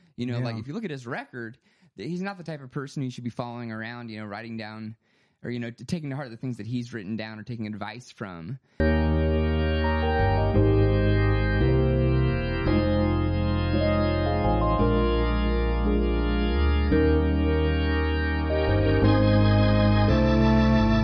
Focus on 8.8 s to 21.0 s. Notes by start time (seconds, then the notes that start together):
Already playing: D#2 D#3 A#3 C#4 D#4 G4 C#5
9.84 C#5 A#5
10.02 A#4 G5
10.19 G1
10.37 G4 D#5
10.54 G#1 G#2 G#3 C4 D#4 G4 C5
11.60 C2 C3 E3 A#3 E4 G4 B4
11.68 C5
12.31 E1
12.65 F1 F3 G3 C4 D#4 F4 G#4 C5
12.73 G#3
13.72 G#3 D#4 F4 C#5
13.81 D#5
14.26 G#4 F5
14.44 A1 C5 G#5
14.61 D#5 C6
14.79 A#1 A#2 G#3 A#3 D4 F4 A#4
15.85 G#3 D4 F4 G#4
16.56 D2
16.90 D#2 D#3 G3 C#4 D#4 G4 A#4
18.50 G4 D#5
18.67 G1 D#4 C5
18.86 C#4 A#4
19.02 G#1 G#2 G#3 C4 D#4 G#4 C5 G#5
20.08 C2 C3 A3 D4 E4 A4 C5 D5 A5
20.79 G#1